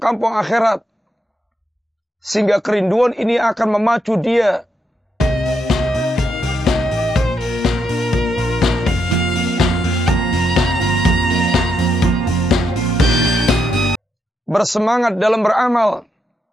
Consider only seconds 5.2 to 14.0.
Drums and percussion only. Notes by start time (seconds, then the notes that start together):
5.21 kick, closed hi-hat
5.46 open hi-hat
5.70 kick, snare, closed hi-hat
5.94 open hi-hat
6.18 kick, closed hi-hat
6.43 open hi-hat
6.66 kick, snare, closed hi-hat
6.91 open hi-hat
7.16 kick, closed hi-hat
7.40 open hi-hat
7.64 kick, snare, closed hi-hat
7.89 open hi-hat
8.13 kick, closed hi-hat
8.38 open hi-hat
8.62 kick, snare, closed hi-hat
8.86 kick, open hi-hat
9.11 closed hi-hat
9.35 open hi-hat
9.60 kick, snare, closed hi-hat
9.84 open hi-hat
10.07 kick, closed hi-hat
10.32 open hi-hat
10.56 kick, snare, closed hi-hat
10.81 open hi-hat
11.05 kick, closed hi-hat
11.30 open hi-hat
11.54 kick, snare, closed hi-hat
11.78 open hi-hat
12.02 kick, closed hi-hat
12.27 open hi-hat
12.51 kick, snare, closed hi-hat
12.76 open hi-hat
13.00 kick, crash, tambourine
13.24 open hi-hat, tambourine
13.48 kick, snare, hi-hat pedal, ride, tambourine
13.73 open hi-hat, tambourine